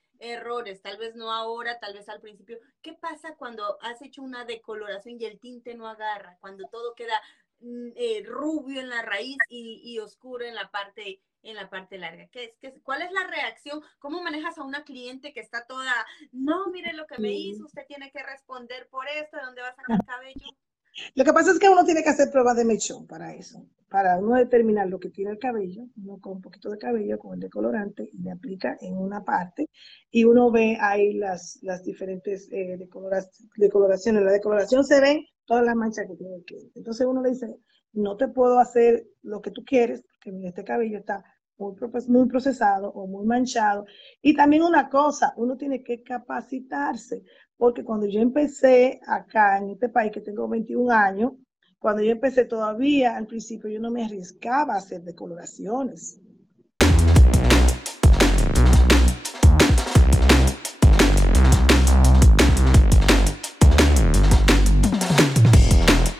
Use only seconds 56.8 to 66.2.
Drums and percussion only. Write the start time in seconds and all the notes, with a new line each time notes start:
56.81 snare, closed hi-hat
56.90 kick, snare
56.99 closed hi-hat
57.06 snare
57.15 kick, closed hi-hat
57.34 kick, closed hi-hat
57.43 snare
57.51 snare, closed hi-hat
57.60 closed hi-hat
57.68 closed hi-hat
57.86 closed hi-hat
58.03 kick, closed hi-hat
58.12 snare
58.21 snare, closed hi-hat
58.38 closed hi-hat
58.55 closed hi-hat
58.64 snare
58.73 kick, snare, closed hi-hat
58.90 snare, closed hi-hat, open hi-hat
59.08 closed hi-hat
59.25 closed hi-hat
59.34 snare
59.43 kick, closed hi-hat
59.60 snare, closed hi-hat
59.69 kick, snare
59.78 snare, closed hi-hat
59.86 snare, closed hi-hat
59.90 snare, closed hi-hat
59.95 kick, closed hi-hat
60.12 kick, closed hi-hat
60.21 snare
60.29 snare, closed hi-hat
60.39 closed hi-hat
60.47 closed hi-hat
60.65 closed hi-hat
60.82 kick, closed hi-hat
60.91 snare
61.00 snare, closed hi-hat
61.17 closed hi-hat
61.35 closed hi-hat
61.43 snare
61.52 kick, snare, closed hi-hat
61.70 snare, closed hi-hat, open hi-hat
61.87 closed hi-hat
62.04 closed hi-hat
62.13 snare
62.22 kick, closed hi-hat
62.39 snare, closed hi-hat
62.48 kick, snare
62.57 closed hi-hat
62.65 snare
62.74 kick, closed hi-hat
62.92 kick, closed hi-hat
63.00 snare
63.08 snare, closed hi-hat
63.18 closed hi-hat
63.27 closed hi-hat
63.43 closed hi-hat
63.61 kick, closed hi-hat
63.70 snare
63.79 snare, closed hi-hat
63.96 closed hi-hat
64.14 closed hi-hat
64.22 snare
64.31 kick, snare, closed hi-hat
64.48 snare, closed hi-hat
64.66 closed hi-hat
64.83 closed hi-hat, high tom
64.92 snare, high tom
65.01 snare, closed hi-hat
65.05 snare, closed hi-hat
65.09 snare, closed hi-hat, mid tom
65.15 snare, closed hi-hat
65.19 snare, closed hi-hat, mid tom
65.27 snare
65.36 closed hi-hat, mid tom
65.45 snare, mid tom
65.53 kick, closed hi-hat, crash
65.71 kick, closed hi-hat
65.80 snare
65.88 snare, closed hi-hat
65.97 closed hi-hat
66.06 closed hi-hat